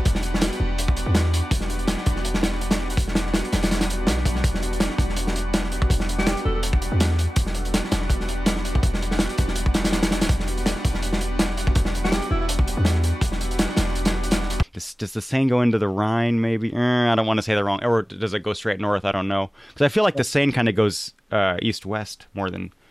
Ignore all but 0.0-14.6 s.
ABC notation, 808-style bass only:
X:1
M:4/4
L:1/16
Q:"Swing 16ths" 1/4=164
K:Em
V:1 name="808-style bass" clef=bass
E,,,4- E,,, z E,,,4- E,,, E,,4 z | E,,,4- E,,, z E,,,8- E,,,2 | E,,,4- E,,, z E,,,6 B,,,4 | E,,,4- E,,, z E,,,8- E,,,2 |
E,,,4- E,,, z E,,,4- E,,, E,,4 z | E,,,4- E,,, z E,,,8- E,,,2 | E,,,4- E,,, z E,,,8- E,,, D,,, | E,,,4- E,,, z E,,,8- E,,,2 |
E,,,4- E,,, z E,,,4- E,,, E,,4 z | E,,,4- E,,, z E,,,8- E,,,2 |]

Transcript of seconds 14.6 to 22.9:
Does, does the Seine go into the Rhine? Maybe. Eh, I don't want to say the wrong. Or does it go straight north? I don't know. Because I feel like the Seine kind of goes uh, east west more than.